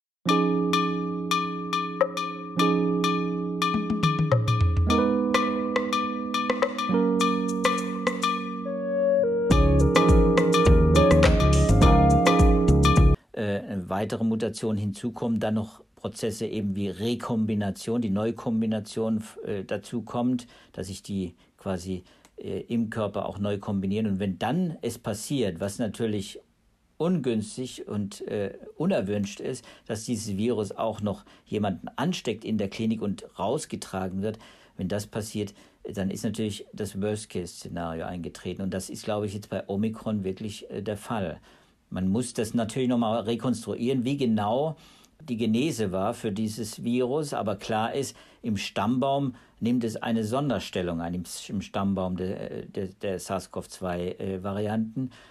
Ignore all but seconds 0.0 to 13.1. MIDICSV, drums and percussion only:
0, 0, Header, 1, 2, 480
1, 0, Start_track
1, 0, Tempo, 576923
1, 231, Time_signature, 4, 2, 24, 8
1, 10937, End_track
2, 0, Start_track
2, 0, Title_t, "Drums"
2, 239, Note_on_c, 9, 67, 74
2, 322, Note_off_c, 9, 67, 0
2, 610, Note_on_c, 9, 67, 81
2, 693, Note_off_c, 9, 67, 0
2, 1092, Note_on_c, 9, 67, 79
2, 1175, Note_off_c, 9, 67, 0
2, 1438, Note_on_c, 9, 67, 65
2, 1521, Note_off_c, 9, 67, 0
2, 1670, Note_on_c, 9, 77, 84
2, 1753, Note_off_c, 9, 77, 0
2, 1806, Note_on_c, 9, 67, 72
2, 1889, Note_off_c, 9, 67, 0
2, 2158, Note_on_c, 9, 67, 81
2, 2241, Note_off_c, 9, 67, 0
2, 2528, Note_on_c, 9, 67, 80
2, 2612, Note_off_c, 9, 67, 0
2, 3010, Note_on_c, 9, 67, 77
2, 3093, Note_off_c, 9, 67, 0
2, 3111, Note_on_c, 9, 48, 55
2, 3195, Note_off_c, 9, 48, 0
2, 3244, Note_on_c, 9, 48, 53
2, 3327, Note_off_c, 9, 48, 0
2, 3351, Note_on_c, 9, 47, 72
2, 3357, Note_on_c, 9, 67, 68
2, 3434, Note_off_c, 9, 47, 0
2, 3440, Note_off_c, 9, 67, 0
2, 3483, Note_on_c, 9, 47, 63
2, 3566, Note_off_c, 9, 47, 0
2, 3590, Note_on_c, 9, 77, 81
2, 3591, Note_on_c, 9, 45, 88
2, 3674, Note_off_c, 9, 45, 0
2, 3674, Note_off_c, 9, 77, 0
2, 3723, Note_on_c, 9, 45, 79
2, 3726, Note_on_c, 9, 67, 71
2, 3807, Note_off_c, 9, 45, 0
2, 3809, Note_off_c, 9, 67, 0
2, 3832, Note_on_c, 9, 43, 92
2, 3915, Note_off_c, 9, 43, 0
2, 3964, Note_on_c, 9, 43, 84
2, 4048, Note_off_c, 9, 43, 0
2, 4077, Note_on_c, 9, 67, 79
2, 4160, Note_off_c, 9, 67, 0
2, 4446, Note_on_c, 9, 37, 108
2, 4450, Note_on_c, 9, 67, 80
2, 4529, Note_off_c, 9, 37, 0
2, 4533, Note_off_c, 9, 67, 0
2, 4792, Note_on_c, 9, 37, 90
2, 4875, Note_off_c, 9, 37, 0
2, 4931, Note_on_c, 9, 67, 78
2, 5014, Note_off_c, 9, 67, 0
2, 5277, Note_on_c, 9, 67, 67
2, 5360, Note_off_c, 9, 67, 0
2, 5405, Note_on_c, 9, 37, 89
2, 5488, Note_off_c, 9, 37, 0
2, 5509, Note_on_c, 9, 77, 87
2, 5514, Note_on_c, 9, 37, 96
2, 5593, Note_off_c, 9, 77, 0
2, 5597, Note_off_c, 9, 37, 0
2, 5645, Note_on_c, 9, 67, 72
2, 5728, Note_off_c, 9, 67, 0
2, 5991, Note_on_c, 9, 82, 66
2, 5998, Note_on_c, 9, 67, 81
2, 6074, Note_off_c, 9, 82, 0
2, 6081, Note_off_c, 9, 67, 0
2, 6229, Note_on_c, 9, 82, 45
2, 6312, Note_off_c, 9, 82, 0
2, 6359, Note_on_c, 9, 82, 72
2, 6365, Note_on_c, 9, 37, 109
2, 6368, Note_on_c, 9, 67, 82
2, 6442, Note_off_c, 9, 82, 0
2, 6448, Note_off_c, 9, 37, 0
2, 6451, Note_off_c, 9, 67, 0
2, 6472, Note_on_c, 9, 82, 74
2, 6555, Note_off_c, 9, 82, 0
2, 6712, Note_on_c, 9, 37, 92
2, 6714, Note_on_c, 9, 82, 46
2, 6795, Note_off_c, 9, 37, 0
2, 6797, Note_off_c, 9, 82, 0
2, 6841, Note_on_c, 9, 82, 69
2, 6851, Note_on_c, 9, 67, 79
2, 6924, Note_off_c, 9, 82, 0
2, 6934, Note_off_c, 9, 67, 0
2, 7911, Note_on_c, 9, 82, 73
2, 7912, Note_on_c, 9, 36, 113
2, 7918, Note_on_c, 9, 67, 82
2, 7994, Note_off_c, 9, 82, 0
2, 7995, Note_off_c, 9, 36, 0
2, 8001, Note_off_c, 9, 67, 0
2, 8149, Note_on_c, 9, 82, 48
2, 8232, Note_off_c, 9, 82, 0
2, 8280, Note_on_c, 9, 82, 74
2, 8286, Note_on_c, 9, 37, 116
2, 8289, Note_on_c, 9, 67, 87
2, 8363, Note_off_c, 9, 82, 0
2, 8369, Note_off_c, 9, 37, 0
2, 8372, Note_off_c, 9, 67, 0
2, 8392, Note_on_c, 9, 36, 95
2, 8393, Note_on_c, 9, 82, 80
2, 8475, Note_off_c, 9, 36, 0
2, 8476, Note_off_c, 9, 82, 0
2, 8632, Note_on_c, 9, 37, 100
2, 8634, Note_on_c, 9, 82, 49
2, 8715, Note_off_c, 9, 37, 0
2, 8717, Note_off_c, 9, 82, 0
2, 8758, Note_on_c, 9, 82, 72
2, 8770, Note_on_c, 9, 67, 82
2, 8841, Note_off_c, 9, 82, 0
2, 8853, Note_off_c, 9, 67, 0
2, 8863, Note_on_c, 9, 82, 75
2, 8873, Note_on_c, 9, 36, 112
2, 8946, Note_off_c, 9, 82, 0
2, 8956, Note_off_c, 9, 36, 0
2, 9111, Note_on_c, 9, 82, 60
2, 9118, Note_on_c, 9, 67, 75
2, 9195, Note_off_c, 9, 82, 0
2, 9201, Note_off_c, 9, 67, 0
2, 9242, Note_on_c, 9, 37, 93
2, 9244, Note_on_c, 9, 82, 79
2, 9325, Note_off_c, 9, 37, 0
2, 9327, Note_off_c, 9, 82, 0
2, 9345, Note_on_c, 9, 82, 67
2, 9350, Note_on_c, 9, 77, 91
2, 9352, Note_on_c, 9, 36, 89
2, 9353, Note_on_c, 9, 37, 103
2, 9353, Note_on_c, 9, 39, 99
2, 9429, Note_off_c, 9, 82, 0
2, 9433, Note_off_c, 9, 77, 0
2, 9436, Note_off_c, 9, 36, 0
2, 9436, Note_off_c, 9, 37, 0
2, 9436, Note_off_c, 9, 39, 0
2, 9485, Note_on_c, 9, 67, 75
2, 9568, Note_off_c, 9, 67, 0
2, 9592, Note_on_c, 9, 46, 86
2, 9592, Note_on_c, 9, 82, 64
2, 9676, Note_off_c, 9, 46, 0
2, 9676, Note_off_c, 9, 82, 0
2, 9723, Note_on_c, 9, 82, 80
2, 9806, Note_off_c, 9, 82, 0
2, 9830, Note_on_c, 9, 82, 72
2, 9831, Note_on_c, 9, 36, 110
2, 9838, Note_on_c, 9, 67, 83
2, 9914, Note_off_c, 9, 82, 0
2, 9915, Note_off_c, 9, 36, 0
2, 9921, Note_off_c, 9, 67, 0
2, 10067, Note_on_c, 9, 82, 48
2, 10150, Note_off_c, 9, 82, 0
2, 10199, Note_on_c, 9, 82, 75
2, 10205, Note_on_c, 9, 37, 120
2, 10209, Note_on_c, 9, 67, 87
2, 10283, Note_off_c, 9, 82, 0
2, 10288, Note_off_c, 9, 37, 0
2, 10292, Note_off_c, 9, 67, 0
2, 10311, Note_on_c, 9, 36, 93
2, 10311, Note_on_c, 9, 82, 84
2, 10394, Note_off_c, 9, 36, 0
2, 10394, Note_off_c, 9, 82, 0
2, 10551, Note_on_c, 9, 82, 50
2, 10634, Note_off_c, 9, 82, 0
2, 10677, Note_on_c, 9, 82, 76
2, 10691, Note_on_c, 9, 67, 82
2, 10760, Note_off_c, 9, 82, 0
2, 10774, Note_off_c, 9, 67, 0
2, 10782, Note_on_c, 9, 82, 76
2, 10792, Note_on_c, 9, 36, 120
2, 10865, Note_off_c, 9, 82, 0
2, 10875, Note_off_c, 9, 36, 0
2, 10937, End_track
0, 0, End_of_file